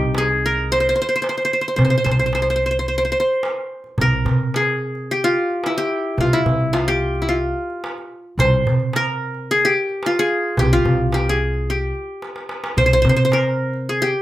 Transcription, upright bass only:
Already playing: C2
1.78 C3
2.06 C2
3.98 C2
4.25 C3
6.18 C2
6.46 C2
8.38 C2
8.65 C3
10.58 C2
10.85 C2
12.77 C2
13.05 C3

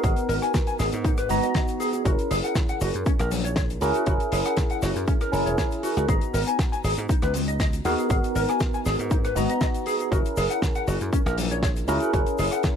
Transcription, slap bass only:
0.04 G#1
0.29 G#1
0.79 G#1
0.93 G#2
1.30 G#1
2.05 F#1
2.31 F#1
2.81 F#1
2.95 F#2
3.06 muted slap bass stroke
3.20 A#1
3.82 C#2
4.07 F#1
4.32 F#1
4.82 F#1
4.96 F#2
5.33 F#1
5.46 E1
5.97 C#2
6.08 G#1
6.34 G#1
6.84 G#1
6.98 G#2
7.09 muted slap bass stroke
7.23 C#2
7.85 D#2
8.10 G#1
8.35 G#1
8.86 G#1
8.99 G#2
9.36 G#1
10.12 F#1
10.37 F#1
10.87 F#1
11.01 F#2
11.13 muted slap bass stroke
11.26 A#1
11.88 C#2
12.14 F#1
12.39 F#1

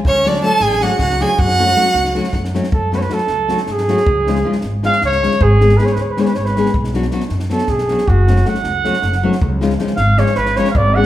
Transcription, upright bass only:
0.06 D2
0.61 A1
0.99 C#2
1.39 F#2
1.94 C#2
2.34 F#2
2.72 F#2
3.29 C#2
3.68 G#2
4.08 C#2
4.63 G#1
5.02 C#2
5.41 G#1
5.96 D2
6.36 G#1
6.75 B1
7.30 F#2
7.70 B1
8.09 F#1
8.64 C#2
9.03 F#1
9.42 C#2
9.98 G#1
10.37 A1
10.76 G#1

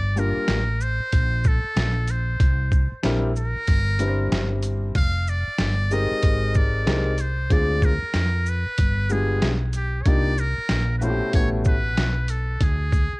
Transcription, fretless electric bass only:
Already playing: G1
0.48 A1
1.00 muted fretless electric bass stroke
1.13 A#1
1.64 muted fretless electric bass stroke
1.76 A#1
2.40 C2
2.92 muted fretless electric bass stroke
3.04 A#1
3.56 muted fretless electric bass stroke
3.68 G1
4.31 G1
4.95 F1
5.47 muted fretless electric bass stroke
5.59 G1
6.11 muted fretless electric bass stroke
6.23 G#1
6.87 C2
7.51 D2
8.02 muted fretless electric bass stroke
8.14 F2
8.66 muted fretless electric bass stroke
8.79 G1
9.42 B1
10.06 C2
10.58 muted fretless electric bass stroke
10.70 A#1
11.22 muted fretless electric bass stroke
11.34 A1
11.98 B1
12.61 D2
13.13 muted fretless electric bass stroke

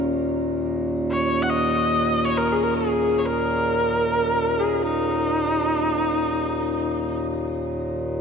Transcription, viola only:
1.11 C#5
1.42 F#5
1.50 D#5
2.25 C#5
2.37 A#4
2.52 G#4
2.63 A#4
2.74 G#4
3.18 C#5
3.25 A#4
4.59 G#4
4.83 D#4

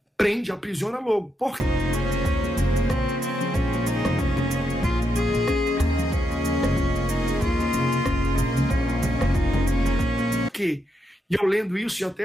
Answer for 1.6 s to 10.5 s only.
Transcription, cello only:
1.61 D#4
1.93 C#4
2.58 A#3
2.90 C4
3.22 C4
3.54 C#4
3.87 D#4
4.19 C#4
4.84 F4
5.16 G#4
5.80 A#3
6.13 C#4
7.10 D#4
7.41 F4
8.38 A#3
8.70 C#4
9.35 D#4
9.67 C#4

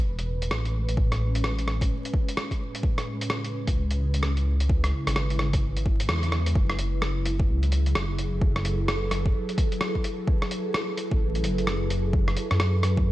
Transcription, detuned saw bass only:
0.04 E1
0.51 A1
0.88 A1
0.97 A1
3.67 C#2
4.00 C#2
5.07 G#1
6.09 E2
6.32 E2
6.55 F#1
7.48 C#2
7.95 F#1
8.33 F#1
8.42 F#1
11.12 A1
11.43 F#1
12.51 F#2

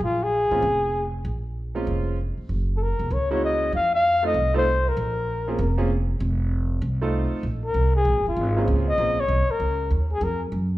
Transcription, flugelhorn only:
0.04 F4
0.23 G#4
2.77 A4
2.82 A#4
3.13 C#5
3.32 C#5
3.44 D#5
3.75 F5
3.94 F5
4.26 D#5
4.57 C5
4.88 A#4
7.66 A#4
7.96 G#4
8.28 F4
8.89 D#5
9.20 C#5
9.51 A#4
10.12 G#4
10.24 A#4

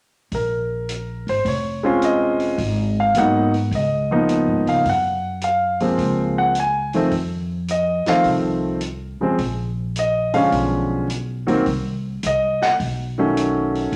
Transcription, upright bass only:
0.32 A#1
1.27 G#1
1.45 F1
2.58 G#1
3.15 G#2
3.71 C#2
4.47 G#2
4.66 C#3
4.85 F#2
5.98 C#2
7.11 F2
8.07 muted upright bass stroke
8.24 C2
9.20 muted upright bass stroke
9.38 A#1
10.52 B1
11.66 C2
12.23 C2
12.80 B1
13.92 A#1

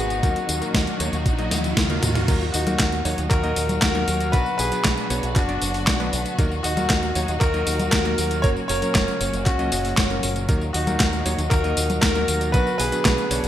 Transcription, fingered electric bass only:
Already playing: G#1
0.23 D#2
0.49 D#2
0.74 D#2
1.00 D#2
1.13 D#2
1.26 A#1
1.51 D#2
1.77 D#2
2.03 D#2
2.28 D#2
2.54 D#2
2.79 D#2
3.05 D#2
3.18 D#2
3.31 D#2
3.57 D#2
3.82 D#2
4.08 D#2
4.33 B1
4.59 B1
4.85 B1
5.10 B1
5.23 B1
5.36 F#1
5.62 F#1
5.87 B1
6.13 B1
6.39 D#2
6.64 D#2
6.90 D#2
7.15 D#2
7.28 D#2
7.41 D#2
7.67 D#2
7.92 D#2
8.18 D#2
8.44 F#1
8.69 F#1
8.95 F#1
9.21 F#1
9.33 F#1
9.46 C#2
9.72 F#1
9.98 F#1
10.23 F#1
10.49 D#2
10.74 D#2
11.00 D#2
11.26 D#2
11.38 D#2
11.51 D#2
11.77 D#2
12.03 D#2
12.28 D#2
12.54 B1
12.79 B1
13.05 B1
13.31 B1
13.43 B1

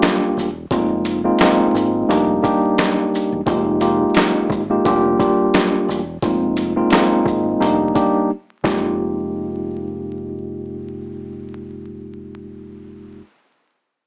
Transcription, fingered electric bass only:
0.37 E1
0.71 F1
1.75 G#1
2.09 F1
3.32 E1
3.47 F1
4.50 G#1
4.86 F1
5.89 E1
6.23 F1
7.26 G#1
7.61 F1
8.64 F1

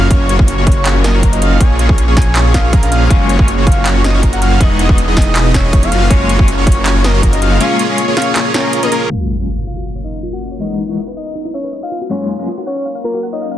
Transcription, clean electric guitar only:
3.09 G#3 A#3 C#4 F4
3.38 G#3 A#3 C#4 F4
4.59 G#3 B3 D#4 F#4
4.88 G#3 B3 D#4 F#4
6.10 G#3 A#3 C#4 F4
6.38 G#3 A#3 C#4 F4
7.60 G#3 A#3 C#4 F4
7.88 G#3 A#3 C#4 F4
9.09 F#2 G#3 A#3 C#4 F4
9.38 F#2 G#3 A#3 C#4 F4
10.59 E2 G#3 B3 D#4 F#4
10.88 E2 G#3 B3 D#4 F#4
12.09 F#2 G#3 A#3 C#4 F4
12.38 F#2 G#3 A#3 C#4 F4

